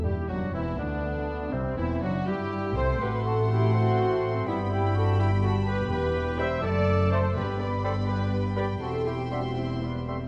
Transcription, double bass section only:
\new Staff \with { instrumentName = "Double bass section" } { \clef bass \time 6/8 \key e \minor \tempo 4. = 82 g,,8 fis,,8 e,,8 d,4. | c,8 e,,8 fis,,8 g,,4 c,8 | a,,2. | g,,2. |
\key g \major e,,4. fis,,4. | g,,2. | e,,2. | }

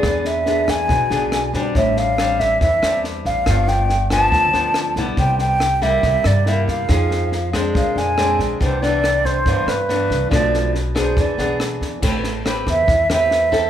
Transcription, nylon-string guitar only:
\new Staff \with { instrumentName = "Nylon-string guitar" } { \time 4/4 \key c \major \tempo 4 = 140 << { <b d' aes'>4 <b d' gis'>4. <b d' gis'>4 <g c' d'>8~ | <g c' d'>4 <g c' d'>4 r8 <g c' d'>4. | <f b d'>4 r8 <f b d'>4 <f b d'>4 <g b e'>8~ | <g b e'>4 r8 <g bes e'>4. <g bes e'>4 |
<c' ees' aes'>4 r8 <aes c' d'>4. <aes c' d'>4 | <e b d'>8 <e b d'>4. <e b d'>8 r8 <e b d'>4 | <f a d'>4 r8 <b d' aes'>4 <b d' gis'>4. | \key a \minor <c' g' b'>8 r8 <c' g' b'>4 r8 <c' g' b'>4 <c' e' a'>8 | } \\ { e2 b,2 | a,2 e2 | g,2 d2 | c2 c2 |
f2 bes,2 | c2 g,2 | b,2 e2 | a2 e2 | } >> }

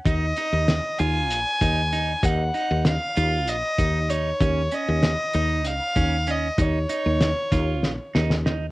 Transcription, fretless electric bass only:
\new Staff \with { instrumentName = "Fretless electric bass" } { \clef bass \time 7/8 \key ees \minor \tempo 4 = 96 ees,8 r16 ees,8 r16 ees,8 bes,,16 r16 ees,4 | ees,8 r16 ees,8 r16 ees,8 bes,,16 r16 ees,4 | ees,8 r16 ees,8 r16 ees,8 des,16 r16 ees,4 | ees,8 r16 ees,8 r16 ees,8 bes,,16 r16 ees,4 | }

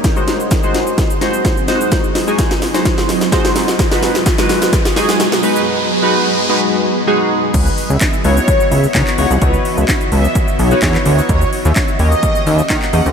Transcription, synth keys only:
\new Staff \with { instrumentName = "Synth keys" } { \time 4/4 \key cis \minor \tempo 4 = 128 r16 <gis dis' fis' bis'>8 r8 <gis dis' fis' bis'>8. r8 <gis dis' fis' bis'>8 r8 <gis dis' fis' bis'>8~ | <gis dis' fis' bis'>16 r8 <gis dis' fis' gis'>8 r8 <gis dis' fis' bis'>8. r8 <gis dis' fis' bis'>8. r16 | r16 <gis dis' fis' b'>8 r8 <gis dis' fis' b'>8. r8 <gis dis' fis' gis'>8 r8 <gis dis' fis' b'>8~ | <gis dis' fis' b'>16 r8 <gis dis' fis' b'>8 r8 <gis dis' fis' b'>8. r8 <gis dis' fis' gis'>8. r16 |
r4. <b dis' e' fis' cis''>8. r8. <b dis' e' fis' cis''>16 r16 <b dis' e' fis' cis''>16 r16 | <b dis' e' fis' cis''>4 r4. r16 <b dis' e' fis' b'>16 <b dis' e' fis' cis''>8 r16 <b dis' e' fis' cis''>16 | r4. <ais cis' dis' g' cis''>8. r8. <ais cis' dis' g' cis''>16 r16 <ais cis' dis' g' dis''>16 r16 | }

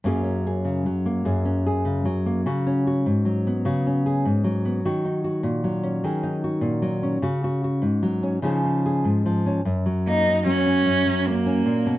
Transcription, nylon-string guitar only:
\new Staff \with { instrumentName = "Nylon-string guitar" } { \time 6/8 \key fis \major \tempo 4. = 50 << { <fis ais cis' gis'>16 cis'16 gis'8. ais16 gis'16 cis'16 gis'8. ais16 | fis'16 cis'16 fis'8. b16 fis'16 cis'16 gis'8. b16 | fis'16 dis'16 fis'8. cis'16 gis'16 dis'16 fis'8. cis'16 | fis'16 fis'16 fis'8. cis'16 <eis cis' dis' gis'>16 dis'16 gis'8. cis'16 |
r8 ais16 cis'8 cis'8. ais16 cis'8. | } \\ { fis,8. cis16 fis8 fis,8. cis16 fis8 | cis8. gis,16 fis8 cis8. gis,16 fis8 | dis8. ais,16 fis8 dis8. ais,16 fis8 | cis8. gis,16 fis8 cis8. gis,16 eis8 |
fis,16 fis8. fis8 fis,16 fis8. ais,16 b,16 | } >> }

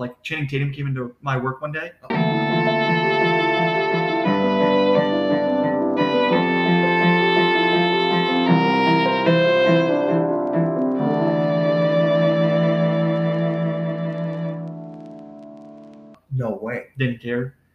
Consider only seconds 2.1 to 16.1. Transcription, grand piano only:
\new Staff \with { instrumentName = "Grand piano" } { \time 3/4 \key d \minor \tempo 4 = 80 d,16 e'16 f'16 e''16 f'16 g'16 f'16 e'16 f'16 g'16 f'16 e'16 | g,16 b16 d'16 b'16 d'16 e'16 d'16 c'16 d'16 e'16 d'16 b16 | f,16 c'16 f'16 c''16 f'16 g'16 f'16 e'16 f'16 g'16 f'16 c'16 | c,16 c'16 e'16 c''16 e'16 f'16 e'16 d'16 e'16 f'16 e'16 c'16 |
<d, d a e' e''>2.~ | <d, d a e' e''>2. | }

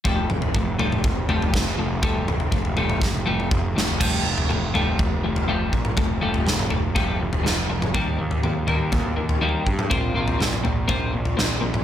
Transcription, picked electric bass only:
\new Staff \with { instrumentName = "Picked electric bass" } { \clef bass \time 4/4 \key f \mixolydian \tempo 4 = 122 f,,8 f,,8 f,,8 f,,8 f,,8 f,,8 f,,8 f,,8 | f,,8 f,,8 f,,8 f,,8 f,,8 f,,8 f,,8 f,,8 | f,,8 f,,8 f,,8 f,,8 f,,8 f,,8 f,,8 bes,,8 | f,,8 f,,8 f,,8 f,,8 f,,8 f,,8 f,,8 f,,8 |
ees,8 ees,8 ees,8 ees,8 ees,8 ees,8 ees,8 g,8 | bes,,8 bes,,8 bes,,8 bes,,8 bes,,8 bes,,8 bes,,8 bes,,8 | }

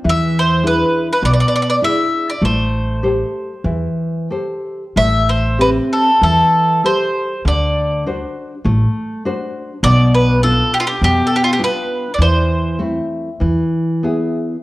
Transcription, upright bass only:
\new Staff \with { instrumentName = "Upright bass" } { \clef bass \time 4/4 \key a \minor \tempo 4 = 99 e,2 b,,8 r4. | a,,2 e,8 r4. | a,,2 e,8 r4. | d,2 a,,8 r4. |
b,,2 f,8 r4. | e,2 e,8 r4. | }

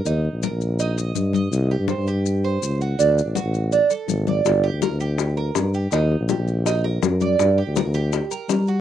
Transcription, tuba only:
\new Staff \with { instrumentName = "Tuba" } { \clef bass \time 4/4 \key g \minor \tempo 4 = 164 ees,8. bes,,8 bes,,4.~ bes,,16 g,4 | c,8. g,8 g,4.~ g,16 cis,4 | d,8. a,,8 a,,4 r8. aes,,4 | g,,8. d,8 d,4.~ d,16 g,4 |
ees,8. bes,,8 bes,,4.~ bes,,16 fis,4 | g,8. d,8 d,4 r8. g4 | }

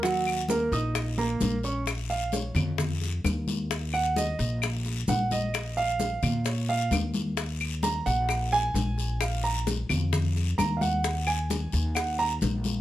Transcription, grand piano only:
\new Staff \with { instrumentName = "Grand piano" } { \time 4/4 \key ees \dorian \tempo 4 = 131 <ges ges' ges''>4 <bes bes' bes''>8 <ees' ees'' ees'''>4 <bes bes' bes''>4 <des' des'' des'''>8 | r8 f''8 des''4 r2 | r8 ges''8 ees''4 r4 ges''8 ees''8~ | ees''8 f''4. des''8 f''8 r4 |
r4 bes''8 ges''4 aes''4. | f''8 bes''8 r2 bes''8 <f'' ges''>8~ | <f'' ges''>8 aes''4. ges''8 bes''8 r4 | }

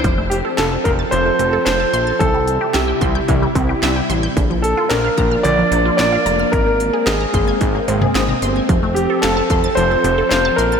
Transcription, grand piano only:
\new Staff \with { instrumentName = "Grand piano" } { \time 4/4 \key f \major \tempo 4 = 111 r8 g'8 a'8 bes'8 c''4 c''4 | a'4 g'4 r2 | r8 a'8 bes'4 d''4 d''4 | bes'4 aes'4 r2 |
r8 g'8 a'4 c''4 c''8 bes'8 | }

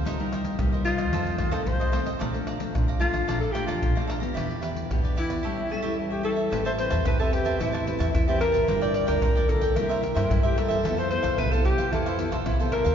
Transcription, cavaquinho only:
\new Staff \with { instrumentName = "Cavaquinho" } { \time 4/4 \key a \phrygian \tempo 4 = 111 <ees' bes' c'' ees''>8 <ees' bes' c'' ees''>8. <bes' c'' ees''>16 <ees' bes' c'' ees''>16 <bes' c'' ees''>16 <f' a' c'' ees''>8 <f' a' c'' ees''>16 <f' a' c'' ees''>16 r16 <a' c'' ees''>16 <f' a' c'' ees''>16 <a' c'' ees''>16 | <a' d'' f'' bes''>8 <d'' f'' bes''>8. <d'' f'' bes''>16 <a' d'' f'' bes''>16 <d'' f'' bes''>16 <a' d'' f'' bes''>8 <a' d'' f'' bes''>16 <a' d'' f'' bes''>16 r16 <d'' f'' bes''>16 <a' d'' f'' bes''>16 <d'' f'' bes''>16 | <e' g' b' d''>8 <e' g' b' d''>8. <g' b' d''>16 <e' g' b' d''>16 <g' b' d''>16 <g' a' cis'' e''>8 <g' a' cis'' e''>16 <g' a' cis'' e''>16 r16 <a' cis'' e''>16 <g' a' cis'' e''>16 <a' cis'' e''>16 | \key a \minor <g' c'' e'' a''>16 <c'' e'' a''>8 <c'' e'' a''>16 <g' c'' e'' a''>16 <c'' e'' a''>16 r16 <c'' e'' a''>16 <g' c'' e'' a''>16 <c'' e'' a''>16 r16 <c'' e'' a''>8 <c'' e'' a''>16 <g' c'' e'' a''>16 <c'' e'' a''>16 |
<f' bes' d'' g''>16 <bes' d'' g''>8 <bes' d'' g''>16 <f' bes' d'' g''>16 <bes' d'' g''>16 r16 <bes' d'' g''>16 <e' bes' c'' e''>16 <bes' c'' e''>16 r16 <bes' c'' e''>8 <bes' c'' e''>16 <e' bes' c'' e''>16 <bes' c'' e''>16 | <e' a' c'' f''>16 <a' c'' f''>8 <a' c'' f''>16 <e' a' c'' f''>16 <a' c'' f''>16 r16 <a' c'' f''>16 <e' a' c'' f''>16 <a' c'' f''>16 r16 <a' c'' f''>8 <a' c'' f''>16 <e' a' c'' f''>16 <a' c'' f''>16 | }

